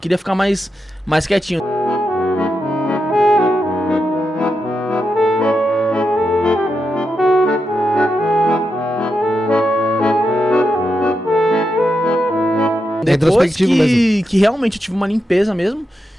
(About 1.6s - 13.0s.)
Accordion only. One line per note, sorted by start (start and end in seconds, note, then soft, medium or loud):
1.60 1.96 B2 medium
1.85 1.95 G#3 medium
1.85 1.95 B3 soft
1.85 1.96 E4 medium
2.09 2.47 F#2 medium
2.36 2.47 F#3 medium
2.36 2.47 A3 medium
2.36 2.47 C#4 medium
2.59 2.98 C#3 medium
2.85 2.96 F#3 medium
2.85 2.97 A3 medium
2.85 2.97 C#4 medium
3.09 3.48 B2 medium
3.36 3.47 F#3 medium
3.36 3.47 B3 medium
3.36 3.47 D#4 medium
3.60 3.98 F#2 medium
3.86 3.97 F#3 medium
3.86 3.98 B3 medium
3.86 3.98 D#4 medium
4.10 4.49 E3 medium
4.37 4.48 G#3 medium
4.37 4.48 B3 medium
4.37 4.48 E4 medium
4.60 5.00 B2 medium
4.89 5.00 G#3 medium
4.89 5.00 B3 soft
4.89 5.00 E4 medium
5.13 5.52 A2 medium
5.38 5.50 A3 medium
5.38 5.51 C#4 medium
5.38 5.51 E4 medium
5.63 6.02 A2 medium
5.91 6.02 A3 medium
5.91 6.02 C#4 medium
5.91 6.02 E4 medium
6.15 6.53 F2 medium
6.43 6.53 A3 medium
6.43 6.53 C4 medium
6.43 6.53 F4 medium
6.67 7.05 C3 medium
6.93 7.03 A3 medium
6.93 7.04 C4 medium
6.93 7.04 F4 medium
7.17 7.55 D3 medium
7.44 7.54 A3 medium
7.44 7.55 D4 medium
7.44 7.55 F#4 medium
7.67 8.06 A2 medium
7.93 8.05 A3 medium
7.93 8.05 D4 medium
7.93 8.05 F#4 medium
8.18 8.57 E3 medium
8.45 8.56 G#3 medium
8.45 8.57 B3 medium
8.45 8.57 E4 medium
8.71 9.10 B2 medium
8.97 9.08 G#3 soft
8.97 9.08 B3 soft
8.97 9.09 E4 medium
9.21 9.61 A2 medium
9.47 9.59 A3 medium
9.47 9.59 C#4 medium
9.47 9.60 E4 medium
9.73 10.12 A2 medium
9.99 10.11 A3 medium
9.99 10.11 C#4 soft
9.99 10.11 E4 medium
10.23 10.62 B2 medium
10.50 10.61 B3 medium
10.50 10.62 D4 medium
10.50 10.62 F#4 medium
10.73 11.13 F#2 medium
11.00 11.12 B3 medium
11.00 11.12 D4 medium
11.00 11.12 F#4 medium
11.24 11.64 E3 medium
11.50 11.62 A3 medium
11.50 11.63 C#4 medium
11.50 11.63 E4 medium
11.76 12.15 E3 medium
12.03 12.14 G#3 medium
12.03 12.14 B3 soft
12.03 12.14 E4 medium
12.28 12.67 A2 medium
12.55 12.66 A3 medium
12.55 12.67 C#4 medium
12.55 12.67 E4 medium
12.81 13.03 A2 medium